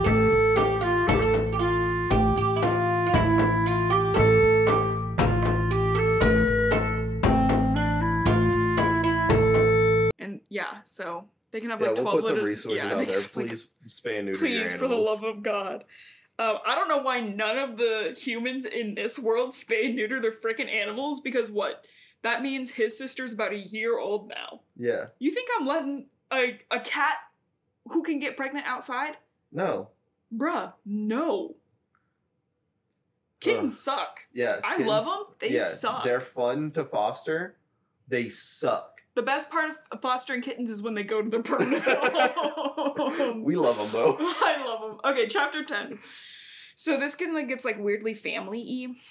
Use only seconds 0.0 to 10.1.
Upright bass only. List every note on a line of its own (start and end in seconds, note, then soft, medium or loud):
0.06 0.30 A1 medium
0.32 1.05 A1 medium
1.08 2.07 A1 medium
2.11 2.35 A1 medium
2.36 3.09 A1 medium
3.14 4.12 A1 medium
4.17 4.41 A1 medium
4.42 5.15 A1 medium
5.19 6.17 A1 medium
6.21 6.45 A1 loud
6.47 7.20 A1 medium
7.24 8.23 A1 medium
8.25 8.50 A1 loud
8.52 9.25 A1 medium
9.30 10.11 A1 medium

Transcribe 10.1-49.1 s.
and yeah so They can have Yeah, like we'll twelve put some litters. resources yeah, out there. have, like, Please spay and neuter your please, for the love of God. Um, I don't know why none of the humans in this world spay and neuter their freaking animals because what? That means his sister's about a year old now. Yeah. You think I'm letting a, a cat who can get pregnant outside? No. Bruh, no. Kittens suck. Yeah. I kittens- love them. They yeah, suck. They're fun to foster. They suck. The best part of fostering kittens is when they go to the home. We love them though. I love them. Okay, chapter 10. So this kitten like gets like weirdly family-y.